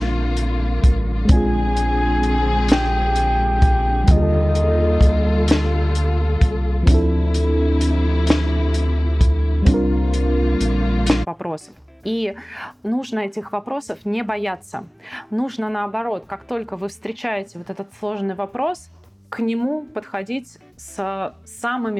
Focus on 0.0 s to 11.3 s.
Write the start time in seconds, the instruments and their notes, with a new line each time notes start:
Already playing: analog synth bass A#1, string section D3 A#3 F4, fm electric piano G3 C4 D4 F4 A#4, soft synth lead F5
0.37 closed hi-hat
0.84 analog synth bass A1, kick, closed hi-hat
1.25 fm electric piano G#3 C4
1.29 analog synth bass A#1, string section G#3 C4 G#4, fm electric piano D4, soft synth lead G#5, kick, closed hi-hat
1.34 fm electric piano F4 G#4
1.76 closed hi-hat
2.23 closed hi-hat
2.68 soft synth lead G5, snare, closed hi-hat
3.15 closed hi-hat
3.62 kick, closed hi-hat
4.04 fm electric piano G3 A#3, closed hi-hat
4.08 analog synth bass D#2, fm electric piano D3, string section G3 F4 A4, soft synth lead D#5, kick
4.12 fm electric piano F4 G#4
4.22 fm electric piano A4
4.55 closed hi-hat
5.01 analog synth bass D2, kick, closed hi-hat
5.48 snare, closed hi-hat
5.95 closed hi-hat
6.42 analog synth bass C2, kick, closed hi-hat
6.83 string section C3 F3 E4, fm electric piano F3 C4
6.87 analog synth bass D2, fm electric piano D4, kick, closed hi-hat
6.92 fm electric piano E4 A4
7.34 closed hi-hat
7.81 closed hi-hat
8.27 snare, closed hi-hat
8.74 closed hi-hat
9.21 kick, closed hi-hat
9.62 fm electric piano G3 C4
9.66 analog synth bass C2, string section D3 A#3 F4, fm electric piano D4, kick, closed hi-hat
9.71 fm electric piano F4 A#4
10.14 closed hi-hat
10.60 analog synth bass A#1, closed hi-hat
11.06 snare, closed hi-hat